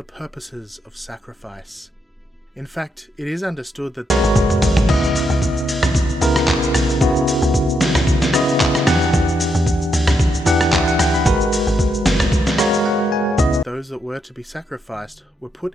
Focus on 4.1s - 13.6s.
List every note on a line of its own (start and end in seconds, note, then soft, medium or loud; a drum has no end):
4.10 4.23 B1 medium
4.10 4.91 G#3 medium
4.10 4.91 F#4 medium
4.10 4.91 A#4 medium
4.10 4.90 B4 loud
4.10 4.74 C#5 loud
4.24 4.35 G#1 medium
4.24 shaker soft
4.36 4.50 F#1 loud
4.36 kick loud
4.36 high tom medium
4.36 shaker medium
4.50 mid tom medium
4.50 shaker medium
4.62 4.76 G#1 medium
4.62 mid tom loud
4.62 open hi-hat medium
4.62 shaker loud
4.77 4.88 G#1 medium
4.77 floor tom loud
4.77 shaker soft
4.88 5.28 C#2 loud
4.88 5.74 C#3 medium
4.88 5.74 B3 medium
4.88 5.75 E4 medium
4.88 5.75 D#5 loud
4.88 kick loud
4.88 crash medium
5.04 shaker soft
5.16 open hi-hat medium
5.16 shaker loud
5.30 5.70 C#2 medium
5.30 shaker medium
5.42 kick loud
5.42 shaker medium
5.57 shaker medium
5.68 6.19 B1 loud
5.68 open hi-hat medium
5.68 shaker medium
5.83 cross-stick loud
5.83 mid tom loud
5.83 shaker medium
5.95 kick loud
5.95 shaker medium
6.09 shaker medium
6.21 6.47 C#2 medium
6.21 6.86 C#3 medium
6.21 6.86 B3 medium
6.21 6.87 E4 medium
6.21 6.87 A#4 loud
6.21 open hi-hat medium
6.21 shaker loud
6.36 cross-stick loud
6.36 shaker medium
6.48 6.73 B1 loud
6.48 kick loud
6.48 clap loud
6.48 shaker medium
6.63 shaker medium
6.74 7.03 B1 loud
6.74 cross-stick loud
6.74 open hi-hat medium
6.74 shaker loud
6.89 shaker medium
7.01 7.40 C#2 loud
7.01 7.86 C#3 medium
7.01 7.87 B3 medium
7.01 7.87 E4 medium
7.01 7.87 F#4 loud
7.01 kick loud
7.01 shaker medium
7.16 shaker soft
7.28 open hi-hat medium
7.28 shaker loud
7.42 7.82 C#2 loud
7.42 shaker medium
7.54 kick loud
7.54 shaker medium
7.69 shaker medium
7.81 8.06 B1 medium
7.81 snare medium
7.81 open hi-hat medium
7.81 shaker loud
7.95 cross-stick loud
7.95 mid tom loud
7.95 shaker medium
8.07 kick loud
8.07 shaker medium
8.22 snare medium
8.22 shaker medium
8.33 8.87 C#3 medium
8.33 8.87 B3 medium
8.33 8.87 E4 medium
8.33 8.88 D#5 loud
8.33 cross-stick loud
8.33 open hi-hat medium
8.33 shaker loud
8.48 shaker medium
8.60 kick medium
8.60 clap loud
8.60 shaker medium
8.75 cross-stick loud
8.75 shaker medium
8.86 9.12 E2 loud
8.86 9.72 E3 medium
8.86 9.72 D4 medium
8.86 9.73 G4 medium
8.86 9.73 F#5 loud
8.86 cross-stick loud
8.86 snare medium
8.86 open hi-hat medium
8.86 shaker loud
9.02 shaker medium
9.14 9.53 E2 loud
9.14 kick loud
9.14 shaker medium
9.28 shaker soft
9.40 open hi-hat medium
9.40 shaker loud
9.55 9.91 E2 loud
9.55 shaker medium
9.66 kick loud
9.66 shaker medium
9.82 shaker medium
9.93 10.44 D2 loud
9.93 open hi-hat medium
9.93 shaker medium
10.07 cross-stick loud
10.07 mid tom loud
10.07 shaker medium
10.19 kick loud
10.19 shaker medium
10.34 shaker medium
10.46 10.72 E2 loud
10.46 11.11 E3 medium
10.46 11.11 D4 medium
10.46 11.11 G4 medium
10.46 10.73 F#5 loud
10.46 open hi-hat medium
10.46 shaker loud
10.61 cross-stick loud
10.61 shaker medium
10.73 10.98 D2 loud
10.73 10.87 E5 medium
10.73 kick loud
10.73 clap loud
10.73 shaker medium
10.87 10.99 F#5 medium
10.87 shaker medium
10.99 11.25 D2 medium
10.99 11.13 G5 medium
10.99 cross-stick loud
10.99 open hi-hat medium
10.99 shaker loud
11.14 11.39 B5 medium
11.14 shaker medium
11.25 11.65 G#1 loud
11.25 12.11 G#3 medium
11.25 12.11 F#4 medium
11.25 12.12 A#4 medium
11.25 12.12 B4 loud
11.25 kick loud
11.25 shaker medium
11.41 shaker medium
11.53 open hi-hat medium
11.53 shaker loud
11.67 12.04 G#1 loud
11.67 shaker medium
11.79 kick loud
11.79 shaker medium
11.94 shaker medium
12.06 12.31 F#1 loud
12.06 snare medium
12.06 open hi-hat medium
12.06 shaker loud
12.20 cross-stick loud
12.20 mid tom loud
12.20 shaker medium
12.32 kick loud
12.32 shaker medium
12.47 snare medium
12.47 shaker medium
12.58 13.23 G#3 medium
12.58 13.23 F#4 medium
12.58 13.24 A#4 medium
12.58 13.24 C#5 loud
12.58 12.83 F5 medium
12.58 cross-stick loud
12.58 open hi-hat medium
12.58 shaker loud
12.73 shaker medium
12.85 13.10 F#5 medium
13.12 13.37 G#5 medium
13.38 13.63 C#2 loud
13.38 13.63 C#3 medium
13.38 13.63 B3 medium
13.38 13.63 E4 medium
13.38 13.63 D#5 loud
13.38 kick loud
13.38 shaker medium
13.53 shaker soft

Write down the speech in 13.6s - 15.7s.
those that were to be sacrificed were put